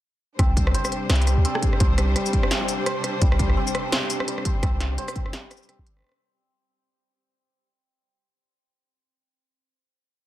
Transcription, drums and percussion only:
0.39 kick, cross-stick, closed hi-hat
0.57 kick, closed hi-hat
0.67 cross-stick
0.75 closed hi-hat
0.85 cross-stick, shaker
0.92 closed hi-hat
1.10 cross-stick, snare, closed hi-hat
1.15 closed hi-hat
1.22 closed hi-hat
1.27 cross-stick, closed hi-hat, shaker
1.45 closed hi-hat
1.55 cross-stick
1.63 kick, closed hi-hat
1.73 cross-stick
1.80 kick, closed hi-hat
1.98 cross-stick, closed hi-hat
2.16 cross-stick, closed hi-hat
2.26 shaker
2.33 kick, closed hi-hat
2.43 cross-stick
2.51 snare, closed hi-hat
2.61 cross-stick
2.69 closed hi-hat, shaker
2.86 cross-stick, closed hi-hat
3.04 cross-stick, closed hi-hat
3.22 kick, closed hi-hat
3.32 cross-stick
3.39 kick, closed hi-hat
3.50 cross-stick
3.67 shaker
3.75 cross-stick, closed hi-hat
3.92 cross-stick, snare, closed hi-hat
4.10 closed hi-hat, shaker
4.20 cross-stick
4.28 closed hi-hat
4.38 cross-stick
4.45 kick, closed hi-hat
4.63 kick, cross-stick, closed hi-hat
4.80 cross-stick, snare, closed hi-hat
4.98 closed hi-hat
5.08 cross-stick, shaker
5.16 kick, closed hi-hat
5.26 cross-stick
5.33 snare, closed hi-hat
5.51 cross-stick, closed hi-hat, shaker
5.57 shaker
5.63 shaker
5.69 cross-stick, closed hi-hat
5.87 closed hi-hat
5.97 cross-stick
5.99 cross-stick
6.00 cross-stick
6.02 cross-stick
6.04 cross-stick
6.07 cross-stick
6.09 cross-stick
6.12 cross-stick

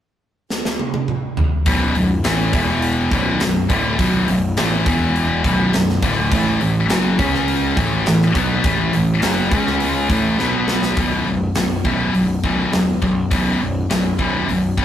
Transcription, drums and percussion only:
0.50 snare
0.65 snare
0.79 high tom
0.94 high tom
1.08 mid tom
1.37 floor tom
1.66 kick, open hi-hat
1.95 open hi-hat
2.24 snare, open hi-hat
2.53 kick, open hi-hat
2.82 open hi-hat
3.11 kick, open hi-hat
3.40 snare, open hi-hat
3.70 kick, open hi-hat
3.99 kick, open hi-hat
4.28 open hi-hat
4.57 snare, open hi-hat
4.86 kick, open hi-hat
5.16 open hi-hat
5.44 kick, open hi-hat
5.73 snare, open hi-hat
5.89 snare
6.03 kick, open hi-hat
6.32 kick, open hi-hat
6.61 open hi-hat
6.90 snare, open hi-hat
7.19 kick, open hi-hat
7.34 snare
7.48 open hi-hat
7.77 kick, open hi-hat
8.06 snare, open hi-hat
8.22 snare
8.35 kick, open hi-hat
8.64 kick, open hi-hat
8.93 open hi-hat
9.22 snare, open hi-hat
9.52 kick, open hi-hat
9.67 snare
9.80 open hi-hat
10.10 kick, open hi-hat
10.39 snare
10.68 snare
10.83 snare
10.97 kick, open hi-hat
11.55 snare, open hi-hat
11.85 kick
12.14 open hi-hat
12.44 kick
12.73 snare, open hi-hat
13.02 kick
13.31 kick, open hi-hat
13.90 snare, open hi-hat
14.19 kick
14.49 open hi-hat
14.78 kick

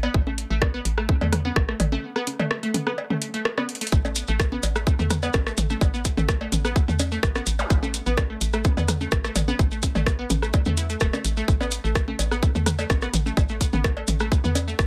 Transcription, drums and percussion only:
0.03 cowbell
0.14 kick
0.27 high conga
0.38 closed hi-hat
0.62 kick, cross-stick, cowbell, high conga
0.85 closed hi-hat
0.98 cross-stick
1.09 kick, high conga
1.21 mid tom, cowbell
1.33 cross-stick, closed hi-hat, mid tom
1.45 high conga
1.56 kick, cross-stick
1.69 cross-stick
1.80 closed hi-hat, mid tom, cowbell
1.92 high conga
2.16 cross-stick
2.27 closed hi-hat, high conga
2.40 mid tom, cowbell
2.51 cross-stick
2.63 closed hi-hat
2.74 closed hi-hat, mid tom, high conga
2.87 cross-stick
2.98 cowbell
3.10 mid tom, high conga
3.22 closed hi-hat
3.34 closed hi-hat
3.45 cross-stick
3.58 cross-stick, cowbell, high conga
3.69 closed hi-hat
3.75 closed hi-hat
3.81 closed hi-hat
3.87 closed hi-hat
3.92 kick, maracas
4.05 cowbell, high conga, maracas
4.15 closed hi-hat, maracas
4.27 maracas
4.40 kick, cross-stick, maracas
4.52 high conga
4.63 closed hi-hat, cowbell, maracas
4.76 cross-stick, maracas
4.87 kick, high conga, maracas
4.99 mid tom, maracas
5.10 cross-stick, closed hi-hat, mid tom, maracas
5.23 cowbell, maracas
5.33 kick, cross-stick, high conga, maracas
5.47 cross-stick, maracas
5.57 closed hi-hat, mid tom, maracas
5.70 high conga, maracas
5.81 kick, cowbell, maracas
5.94 maracas
6.05 kick, closed hi-hat, maracas
6.17 mid tom, high conga, maracas
6.29 kick, cross-stick, maracas
6.41 cowbell
6.52 closed hi-hat, mid tom, high conga, maracas
6.65 cross-stick, maracas
6.76 kick, maracas
6.88 mid tom, maracas
6.99 closed hi-hat, cowbell, high conga, maracas
7.12 maracas
7.23 kick, cross-stick, maracas
7.35 cross-stick, high conga, maracas
7.46 closed hi-hat, maracas
7.59 cowbell, maracas
7.70 kick, maracas
7.83 high conga, maracas
7.94 closed hi-hat, maracas
8.06 maracas
8.17 kick, cross-stick, cowbell, high conga, maracas
8.41 closed hi-hat, maracas
8.53 cross-stick, maracas
8.64 kick, high conga, maracas
8.77 mid tom, cowbell, maracas
8.88 cross-stick, closed hi-hat, mid tom, maracas
9.01 high conga, maracas
9.12 kick, cross-stick, maracas
9.24 cross-stick, maracas
9.36 closed hi-hat, mid tom, cowbell, maracas
9.48 high conga, maracas
9.59 kick, maracas
9.71 maracas
9.82 kick, closed hi-hat, high conga, maracas
9.95 mid tom, cowbell, maracas
10.06 kick, cross-stick, maracas
10.30 closed hi-hat, mid tom, high conga, maracas
10.42 cross-stick, maracas
10.53 kick, cowbell, maracas
10.65 mid tom, high conga, maracas
10.77 closed hi-hat, maracas
10.90 closed hi-hat, maracas
11.00 kick, cross-stick, maracas
11.13 cross-stick, cowbell, high conga, maracas
11.25 closed hi-hat, maracas
11.37 maracas
11.48 kick, maracas
11.61 cowbell, high conga, maracas
11.71 closed hi-hat, maracas
11.85 maracas
11.95 kick, cross-stick, maracas
12.08 high conga
12.19 closed hi-hat, cowbell, maracas
12.31 cross-stick, maracas
12.43 kick, high conga, maracas
12.55 mid tom, maracas
12.66 cross-stick, closed hi-hat, mid tom, maracas
12.79 cowbell, maracas
12.90 kick, cross-stick, high conga, maracas
13.02 cross-stick, maracas
13.14 closed hi-hat, mid tom, maracas
13.26 high conga, maracas
13.37 kick, cowbell, maracas
13.49 maracas
13.61 kick, closed hi-hat, maracas
13.73 mid tom, high conga, maracas
13.84 kick, cross-stick, maracas
13.97 cowbell
14.07 closed hi-hat, mid tom, high conga, maracas
14.19 cross-stick, maracas
14.32 kick, maracas
14.44 mid tom, maracas
14.55 closed hi-hat, cowbell, high conga, maracas
14.68 maracas
14.79 kick, cross-stick, maracas

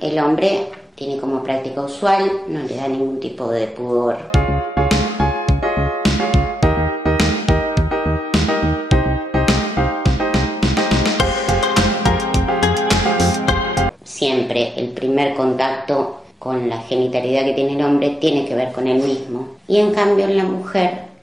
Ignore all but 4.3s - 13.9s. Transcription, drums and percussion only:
4.34 kick
4.91 snare
5.49 kick
6.05 snare
6.34 kick
6.63 kick
7.20 snare
7.49 kick
7.77 kick
8.34 snare
8.91 kick
9.48 snare
10.06 kick, snare
10.34 snare
10.63 snare
10.77 snare
10.91 snare
11.06 snare
11.20 kick, closed hi-hat, crash
11.49 closed hi-hat
11.63 closed hi-hat
11.77 snare, clap, closed hi-hat
12.06 kick, closed hi-hat
12.20 closed hi-hat
12.34 kick, closed hi-hat
12.63 closed hi-hat
12.77 closed hi-hat
12.91 snare, clap, closed hi-hat
13.20 open hi-hat
13.34 closed hi-hat
13.48 kick, closed hi-hat
13.77 closed hi-hat

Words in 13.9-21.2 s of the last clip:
Siempre el primer contacto con la genitalidad que tiene el hombre tiene que ver con él mismo. Y en cambio en la mujer